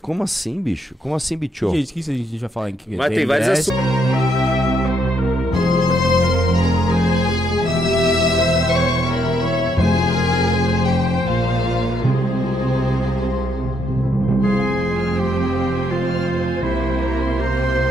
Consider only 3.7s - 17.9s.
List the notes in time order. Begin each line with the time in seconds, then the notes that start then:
Already playing: C2 C3 G3 A#3 C#4 A#4 C#5 A#5 C#6
3.78 E4 C5
3.96 C#5
4.14 G4 E5 G5
4.31 E5
4.49 C#6
4.66 E5
4.84 C5 C#5
5.02 E4
5.19 G3 A#4
5.36 C4
5.52 F1 F2 F3 G#4 C5 C6
5.70 F4
5.87 C5
6.04 G#4
6.21 A#4 F5
6.38 C6
6.55 G#4 A#4 G#5 A#5
6.73 C6
6.91 G#4 C5 G#5
7.09 C5
7.28 F4 G#4
7.48 G#3
7.66 E1 E2 E3 G4 E5 E6
7.85 A#3
8.03 G4
8.20 C5
8.38 A#4 C5
8.55 G5
8.71 C#5 C6 C#6
8.90 G5
9.07 E4 A#4 C5 E5
9.25 G4
9.42 A#3 C#5
9.60 E4
9.77 F1 F2 F3 G#4 C5 G#5
9.94 F4
10.12 A#4 C5
10.30 G#4
10.49 C5 F5
10.67 C6
10.86 G4 G5 G#5
11.05 C6
11.24 A#1 A#2 F4 F5
11.44 G#3
11.64 F4
11.83 C#5
12.02 C2 C3 C4 G#4 C5
12.23 G#3
12.44 F4
12.64 C5
12.85 G#4
13.05 F5
13.24 C6
13.43 F5
13.63 C3
13.72 C3
13.80 C3 G3
13.88 C3
13.96 C3
14.02 C3 E4
14.12 C3
14.20 C3 C5
14.28 C3
14.42 F1 F2 F3 C4 G#4 C5 F5 G#5 C6
14.63 G#5
14.68 G#3
14.81 C6
14.94 F4
15.00 F6
15.18 G4 C5 G5 C6
15.38 G#5
15.44 G#4
15.56 F5
15.68 C5
15.74 G#5
15.91 G#3 F4 F5 C6
16.10 F6
16.15 F4
16.28 C6
16.39 G#3
16.46 G#5
16.62 C2 C3 A#3 E4 E5
16.84 G3 G5
17.03 A#5
17.15 A#3
17.23 C6
17.40 E4 C5 A#5 C6
17.61 G5
17.66 C5
17.78 E5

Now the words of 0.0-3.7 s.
Como assim, bicho? Como assim, bicho? Gente, o que a gente vai falar em que Mas tem vários ingresso?